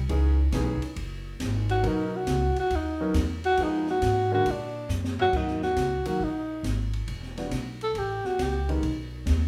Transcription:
Already playing: tenor saxophone G3
0.09 upright bass C#2, grand piano E3 B3 C#4 D#4 G#4, kick, ride
0.52 upright bass B1, grand piano E3 B3 C#4 D#4 G#4, kick, snare, hi-hat pedal, ride
0.81 muted upright bass stroke, ride
0.96 upright bass F#1, kick, ride
1.40 upright bass G#1, kick, snare, hi-hat pedal, ride
1.69 tenor saxophone F#4, ride
1.83 upright bass B1, grand piano F#3 B3 C#4 D#4 A#4, kick, ride
1.88 tenor saxophone D#4
2.16 tenor saxophone F#4
2.27 upright bass C#2, kick, snare, hi-hat pedal, ride
2.56 tenor saxophone F#4, muted upright bass stroke, ride
2.70 upright bass D#2, kick, ride
2.75 tenor saxophone D#4
3.00 grand piano F#3 B3 C#4 D#4 A#4
3.14 upright bass E2, kick, snare, hi-hat pedal, ride
3.44 tenor saxophone F#4, ride
3.57 upright bass F2, grand piano F3 G#3 B3 D#4 G#4, kick, ride
3.63 tenor saxophone D#4
3.87 tenor saxophone F#4, snare
4.02 upright bass G#2, kick, snare, hi-hat pedal, ride
4.31 grand piano D3 G#3 A#3 C#4 F#4, tenor saxophone F#4
4.46 upright bass A#2, kick, ride
4.50 tenor saxophone D4
4.89 upright bass F#2, snare, hi-hat pedal
5.04 snare
5.19 tenor saxophone F#4, floor tom
5.33 upright bass D#2, grand piano D#3 F#3 A#3 C#4 F#4, tenor saxophone D#4, kick, crash
5.47 snare
5.62 tenor saxophone F#4, snare
5.76 upright bass C#2, kick, snare, hi-hat pedal, ride
6.05 grand piano D#3 F#3 A#3 C#4 F#4, tenor saxophone F#4, muted upright bass stroke, ride
6.19 upright bass A#1, kick
6.24 tenor saxophone D#4
6.63 upright bass G#1, kick, snare, hi-hat pedal, ride
6.93 ride
7.07 upright bass E1, kick, ride
7.23 snare
7.37 grand piano E3 G3 B3 D4 F#4, snare, ride
7.51 upright bass B1, kick, snare, hi-hat pedal, ride
7.81 tenor saxophone A4, ride
7.94 upright bass A1, kick, ride
7.98 tenor saxophone G4
8.24 tenor saxophone F#4, muted upright bass stroke, snare
8.39 upright bass C#2, kick, snare, hi-hat pedal, ride
8.43 tenor saxophone G4
8.69 grand piano D#3 G#3 B3 C#4 D#4, ride
8.82 upright bass B1, kick, ride
9.26 upright bass D#2, kick, snare, hi-hat pedal, ride

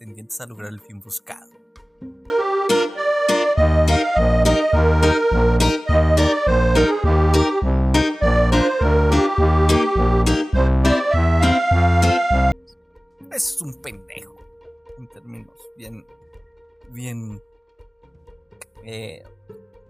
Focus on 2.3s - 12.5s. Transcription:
Already playing: accordion A#4
2.38 accordion G4
2.69 steel-string acoustic guitar D4 F4 A#4, accordion A#4
2.97 accordion D5
3.28 steel-string acoustic guitar D4 F4 A#4
3.56 fm bass D#2, accordion D#5
3.88 steel-string acoustic guitar D#4 G4 A#4, accordion F5
4.15 fm bass A#1, accordion D#5
4.45 steel-string acoustic guitar D#4 G4 A#4, accordion D#5
4.73 fm bass D#2, accordion A#4
5.03 steel-string acoustic guitar D#4 G4 A#4
5.32 fm bass A#1
5.60 steel-string acoustic guitar D#4 G4 A#4
5.87 fm bass D#2, accordion D#5
6.16 steel-string acoustic guitar D#4 G4 A#4, accordion D5
6.46 fm bass A#1, accordion C5
6.75 steel-string acoustic guitar D#4 G4 A#4, accordion A#4
6.88 accordion G#4
7.04 fm bass D#2, accordion G4
7.34 steel-string acoustic guitar D#4 G4 A#4
7.62 fm bass C2
7.94 steel-string acoustic guitar D#4 G4 A#4
8.21 fm bass A#1, accordion D5
8.52 steel-string acoustic guitar D4 F4 A#4, accordion C5
8.80 fm bass D2, accordion A#4
9.10 steel-string acoustic guitar D4 F4 A#4, accordion G4
9.38 fm bass D#2
9.69 steel-string acoustic guitar A#3 D#4 G4
9.96 fm bass A#1
10.26 steel-string acoustic guitar A#3 D#4 G4
10.53 fm bass C2, accordion C5
10.83 steel-string acoustic guitar C4 E4 G4, accordion D5
11.11 fm bass E2, accordion E5
11.40 steel-string acoustic guitar C4 E4 G4, accordion F5
11.71 fm bass F2
12.02 steel-string acoustic guitar C4 F4 A4
12.31 fm bass C2

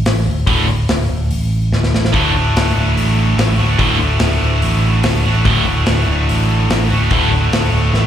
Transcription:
0.06 fingered electric bass A1, snare, open hi-hat
0.27 fingered electric bass D1
0.47 fingered electric bass D1, distorted electric guitar D2 A2 D3, kick, open hi-hat
0.69 fingered electric bass D1
0.89 fingered electric bass D1, snare, open hi-hat
1.10 fingered electric bass D1
1.30 fingered electric bass A1, open hi-hat
1.71 fingered electric bass D1, snare
1.83 snare
1.92 fingered electric bass A1, snare
2.05 snare
2.13 fingered electric bass D1, distorted electric guitar D2 A2 D3 A3 F#4, kick, open hi-hat
2.34 fingered electric bass D1
2.55 fingered electric bass D1, snare, open hi-hat
2.76 fingered electric bass D1
2.96 fingered electric bass A1, open hi-hat
3.38 fingered electric bass A1, snare, open hi-hat
3.57 fingered electric bass D1, distorted electric guitar D2 A2 D3 A3 F#4
3.78 fingered electric bass D1, distorted electric guitar D2 A2 D3 A3 F#4, kick, open hi-hat
4.00 fingered electric bass D1
4.19 fingered electric bass D1, snare, open hi-hat
4.42 fingered electric bass D1
4.62 fingered electric bass A1, open hi-hat
5.03 fingered electric bass D1, snare, open hi-hat
5.25 fingered electric bass A1, distorted electric guitar D2 A2 D3 A3 F#4
5.45 fingered electric bass D1, distorted electric guitar D2 A2 D3 A3 F#4, kick, open hi-hat
5.67 fingered electric bass D1
5.86 fingered electric bass D1, snare, open hi-hat
6.08 fingered electric bass D1
6.29 fingered electric bass A1, open hi-hat
6.70 fingered electric bass A1, snare, open hi-hat
6.90 fingered electric bass D1, distorted electric guitar D2 A2 D3 A3 F#4
7.10 fingered electric bass D1, distorted electric guitar D2 A2 D3 A3 F#4, kick, open hi-hat
7.31 fingered electric bass D1
7.52 fingered electric bass D1, snare, open hi-hat
7.72 fingered electric bass D1
7.92 fingered electric bass A1, snare

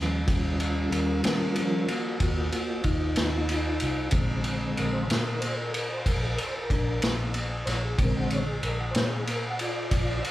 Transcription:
Already playing: fingered electric bass D#2, tonewheel organ F3 G3 C#4
0.25 fingered electric bass D#2, tonewheel organ G3 C#4 F4, kick, ride
0.60 ride
0.89 fingered electric bass D#2, tonewheel organ C#4 A4 A#4, ride
1.24 fingered electric bass D#3, tonewheel organ C#4 A#4, snare, ride
1.56 tonewheel organ F3 G3 C#4, ride
1.60 tonewheel organ A#4
1.88 tonewheel organ A#3 F#4, ride
2.20 fingered electric bass D#2, tonewheel organ A#3 F#4, kick, ride
2.52 tonewheel organ A#3 F#4, ride
2.84 fingered electric bass D#2, tonewheel organ D#4, kick, ride
3.16 fingered electric bass D#2, snare, ride
3.49 ride
3.80 fingered electric bass C2, ride
4.11 fingered electric bass A#1, tonewheel organ D3 G#3 C4, kick, ride
4.44 ride
4.74 tonewheel organ A4, ride
4.79 fingered electric bass A#1, tonewheel organ A#4
4.93 tonewheel organ C5
5.10 fingered electric bass A#2, tonewheel organ A#4, snare, ride
5.28 tonewheel organ A#4
5.40 tonewheel organ C5, ride
5.57 tonewheel organ A#4
5.70 tonewheel organ A4, ride
5.75 tonewheel organ A#4
5.93 tonewheel organ C5
6.06 fingered electric bass A#1, tonewheel organ A#4, kick, ride
6.23 tonewheel organ A4
6.29 tonewheel organ A#4
6.38 tonewheel organ C5, ride
6.57 tonewheel organ A#4
6.70 fingered electric bass A#1, tonewheel organ D4 A#4, kick, ride
7.02 fingered electric bass A#1, snare, ride
7.34 ride
7.66 fingered electric bass A#1, tonewheel organ C5, snare, ride
7.70 tonewheel organ C#5
7.85 tonewheel organ G#4
7.98 fingered electric bass A#1, tonewheel organ D3 G#3, kick, ride
8.03 tonewheel organ C4 A#4
8.17 tonewheel organ F#5
8.26 tonewheel organ C5
8.30 tonewheel organ C#5, ride
8.47 tonewheel organ G#4
8.63 fingered electric bass A#1, tonewheel organ A#4, ride
8.80 tonewheel organ F#5
8.91 tonewheel organ C5, ride
8.95 fingered electric bass A#2, tonewheel organ C#5, snare
9.09 tonewheel organ G#4
9.27 tonewheel organ A#4, ride
9.46 tonewheel organ F#5
9.59 tonewheel organ F4 D5, ride
9.91 fingered electric bass A#1, kick, ride
10.24 ride

